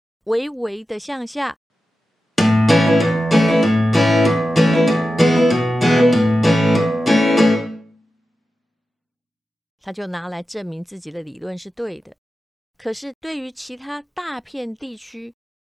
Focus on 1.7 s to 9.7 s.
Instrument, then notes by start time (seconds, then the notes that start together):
steel-string acoustic guitar
2.38 A2
2.69 E3 A3 C#4 E4
2.86 C#4 E4
3.00 E2
3.31 E3 A3 C#4 E4
3.48 C#4 E4
3.63 A2
3.93 E3 A3 C#4 E4
4.25 E2
4.56 E3 A3 C#4 E4
4.73 C#4 E4
4.87 E2
5.18 E3 G#3 B3 E4
5.36 B3 E4
5.50 B2
5.81 E3 G#3 B3 E4
5.98 B3 E4
6.12 A2
6.43 E3 A3 C#4 E4
6.75 E2
7.06 E3 A3 C#4 E4
7.37 A2 E3 A3 C#4 E4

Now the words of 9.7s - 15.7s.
他就拿来证明自己的理论是对的，可是对于其他大片地区